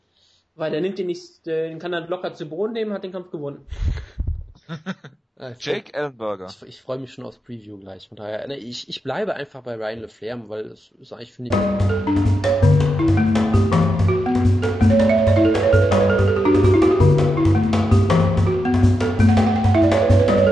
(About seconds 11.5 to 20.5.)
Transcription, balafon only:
Already playing: D5
11.53 G3
11.89 A4
12.07 D4
12.44 C#5
12.63 D3
12.99 E4
13.17 A3
13.54 G4
13.72 E3
14.08 F#4
14.26 B3
14.62 A4
14.81 A3
14.90 C#5
14.99 D5
15.09 E5
15.18 C#5
15.28 D5
15.36 E4 E5
15.45 A4
15.54 B4
15.63 C#5
15.73 A4
15.82 B4
15.91 G3 C#5
16.01 B4
16.10 A4
16.18 G4
16.28 A4
16.36 G4
16.45 D4 F#4
16.55 G4
16.65 F#4
16.74 E4
16.82 F#4
16.91 G4
17.00 D3
17.37 E4
17.55 A3
17.91 G4
18.10 E3
18.47 F#4
18.65 B3
19.01 A4
19.20 A3
19.29 F#5
19.38 G5
19.46 F#5
19.56 G5
19.66 F#5
19.75 E4 E5
19.83 D5
19.93 C#5
20.02 B4
20.11 C#5
20.20 B4
20.29 G3 D5
20.38 C#5
20.47 A4

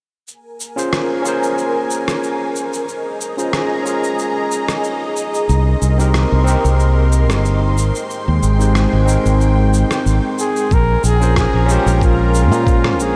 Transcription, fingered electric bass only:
5.49 C2
5.82 C2
6.32 C2
6.65 C2
7.30 G1
7.78 G#1
8.28 D#2
8.43 G#1
8.93 G#1
9.25 G#1
10.06 G#1
10.71 A#1
11.04 A#1
11.54 A#1
11.86 A#1
12.52 A#2
12.99 A#1

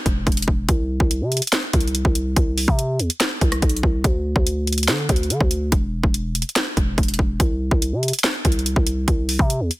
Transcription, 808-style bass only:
0.06 E1
0.27 E1
0.48 E1
0.69 C2
1.00 C2
1.21 C3
1.74 C2
2.05 C2
2.36 C2
2.68 C3
3.00 E2
3.41 C2
3.62 B1
3.83 C2
4.04 D2
4.36 D2
4.88 D3
5.09 D2
5.30 D3
5.41 D2
5.72 E1
6.03 E1
6.77 E1
6.98 E1
7.19 E1
7.40 C2
7.71 C2
7.92 C3
8.45 C2
8.76 C2
9.08 C2
9.39 C3
9.60 E2

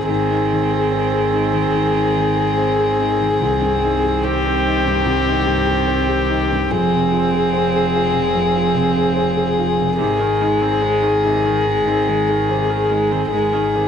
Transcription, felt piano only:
Already playing: G#2 D#3 D#4 G#4 C5
0.08 G#2
0.31 D#4
0.53 D#3
0.73 G#4
0.92 C5
1.13 G#4
1.33 D#4
1.53 D#3
1.74 G#2
1.95 D#4
2.16 D#3
2.36 G#4
2.58 C5
2.78 G#4
2.99 D#4
3.20 D#3
3.41 C2
3.61 G2
3.83 D#4
4.04 G4
4.24 C5
4.45 G4
4.67 D#4
4.86 G2
5.05 C2
5.27 D#4
5.46 G2
5.67 G4
5.88 C5
6.09 G4
6.30 D#4
6.51 G2
6.71 F2
6.93 C3
7.12 F4
7.34 G#4
7.53 C5
7.75 G#4
7.95 F4
8.14 C3
8.35 F2
8.56 F4
8.74 C3
8.96 G#4
9.16 C5
9.37 G#4
9.59 F4
9.79 C3
9.99 G#2
10.21 D#3
10.41 D#4
10.62 G#4
10.82 C5
11.02 G#4
11.24 D#4
11.45 D#3
11.65 G#2
11.87 D#4
12.08 D#3
12.29 G#4
12.51 C5
12.71 G#4
12.91 D#4
13.12 D#3
13.32 G#2
13.55 D#4
13.75 D#3

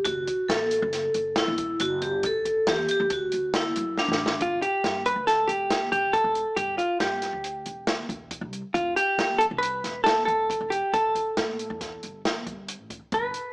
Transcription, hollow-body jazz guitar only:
4.42 F4
4.62 G4
5.06 B4
5.27 A4
5.48 G4
5.92 G4
6.13 A4
6.56 G4
6.78 F4
7.01 G4
8.74 F4
8.96 G4
9.38 A4
9.58 B4
10.04 A4
10.25 A4
10.70 G4
10.94 A4
13.14 B4

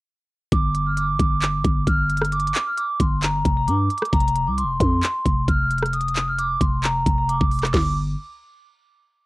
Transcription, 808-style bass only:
0.52 G1
1.19 G1
1.65 G1
1.87 G1
3.00 G1
3.45 F1
3.68 G2
4.13 F1
4.47 C2
4.64 F1
4.80 F2
5.26 F1
5.48 F1
6.61 F1
7.06 F1
7.41 F1
7.74 G1

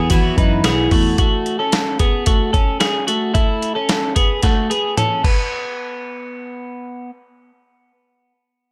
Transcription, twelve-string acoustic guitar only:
Already playing: F#3 B3 E4
0.11 E3 F#3 B3 E4
0.65 E3 F#3 B3 E4

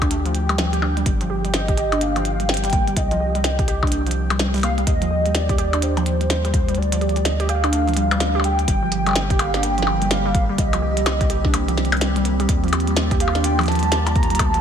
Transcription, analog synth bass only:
Already playing: D2
1.06 G1
2.97 C2
4.87 D#2
6.77 D2
8.68 G1
10.58 C2
12.49 D#2
14.39 D2

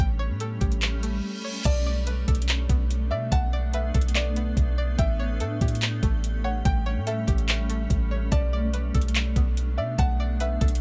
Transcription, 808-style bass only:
0.00 A1
0.30 A2
0.61 A1
1.65 B1
2.28 B1
2.69 B1
3.11 B2
3.32 B1
3.95 B1
4.57 B1
4.99 A1
5.40 A2
5.61 A2
6.03 A1
6.65 A1
6.97 A2
7.28 A1
7.90 A1
8.32 B1
8.95 B1
9.36 B1
9.78 B2
9.99 B1
10.61 B1

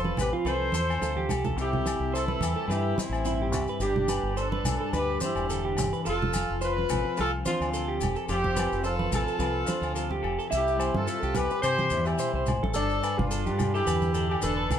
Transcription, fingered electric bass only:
Already playing: F1
0.18 A1
0.45 C2
0.72 E2
1.02 D2
1.29 C2
1.56 C2
2.00 C2
2.40 E2
2.68 G2
3.09 A1
3.52 C2
3.80 G1
4.23 G1
4.63 B1
4.93 D2
5.35 E1
5.78 G1
6.07 F1
6.50 F1
6.90 A1
7.19 C2
7.60 D2
8.01 F1
8.29 F1
8.72 F1
9.11 A1
9.39 C2
9.81 D2
10.23 F1
10.52 C2
10.94 G2
11.23 C2
11.63 C3
11.91 E2
12.33 C2
12.63 A1
12.74 G1
13.18 G1
13.46 G2
13.87 E2
14.42 E1
14.70 C2

